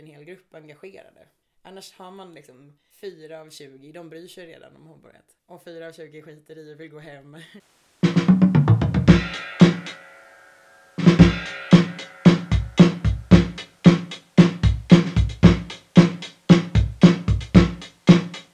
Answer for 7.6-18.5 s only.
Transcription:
8.03 snare
8.16 snare
8.28 high tom
8.42 high tom
8.55 mid tom
8.68 mid tom
8.81 floor tom
8.94 floor tom
9.07 kick, snare, crash
9.34 closed hi-hat
9.60 snare, closed hi-hat
9.86 closed hi-hat
11.06 snare
11.19 kick, snare, crash
11.46 closed hi-hat
11.71 snare, closed hi-hat
11.99 closed hi-hat
12.25 snare, closed hi-hat
12.52 kick, closed hi-hat
12.78 snare, closed hi-hat
13.05 kick, closed hi-hat
13.31 kick, snare, closed hi-hat
13.58 closed hi-hat
13.84 snare, closed hi-hat
14.11 closed hi-hat
14.38 snare, closed hi-hat
14.63 kick, closed hi-hat
14.90 snare, closed hi-hat
15.05 snare
15.16 kick, closed hi-hat
15.29 closed hi-hat
15.43 kick, snare, closed hi-hat
15.70 closed hi-hat
15.96 snare, closed hi-hat
16.22 closed hi-hat
16.49 snare, closed hi-hat
16.75 kick, closed hi-hat
17.02 snare, closed hi-hat
17.28 kick, closed hi-hat
17.41 closed hi-hat
17.55 kick, snare, closed hi-hat
17.82 closed hi-hat
18.07 snare, closed hi-hat
18.34 closed hi-hat

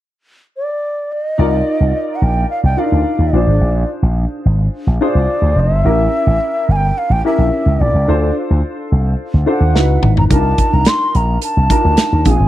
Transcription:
0.57 D5
1.12 D5
1.23 D#5
1.38 C2 D#4 F4 A#4 D5
1.80 C2
2.15 F#5
2.22 A#1 G5
2.50 F5
2.63 C2 G5
2.77 D4 F4 A#4 D5 F5
2.84 D#4
2.92 D2
3.19 D#2
3.33 A#1 D4 F4 G#4 C5 D5
3.47 G#1
3.61 A#1
4.02 A#1
4.45 G#1
4.87 A#1
5.01 D4 F4 G#4 C5
5.05 D5 D#5
5.15 C2
5.42 D2
5.56 F1
5.60 E5
5.71 G1
5.84 A1 C#4 E4 G4 A#4
6.27 A1
6.69 G1 G#5
6.76 G5
6.98 F5
7.10 A1 G5
7.24 C#4 E4 G4 A#4 E5
7.38 A#1
7.66 C#2
7.81 A#1 D5
7.94 C#2
8.08 D2 D4 F4 A4 C5
8.51 D2
8.92 C2
9.34 D2
9.46 D4 F4 A4 C5
9.50 F#5
9.60 D#2
9.74 C#2 D#4 E4 F#4 B4, snare
10.02 G#1, mid tom
10.17 A#5, floor tom
10.30 C2 D4 D#4 F4 A#4 A5, kick, closed hi-hat
10.58 kick, closed hi-hat
10.73 C2 A#5
10.85 C6, snare, closed hi-hat
11.15 A#1 A#5, closed hi-hat
11.42 A5, closed hi-hat
11.57 C2
11.70 D4 D#4 F4 A#4, kick, closed hi-hat
11.85 D2
11.97 snare, closed hi-hat
12.13 D#2
12.25 A#1 C4 D4 F4 G#4 A5, kick, closed hi-hat
12.30 G#5
12.40 G#1

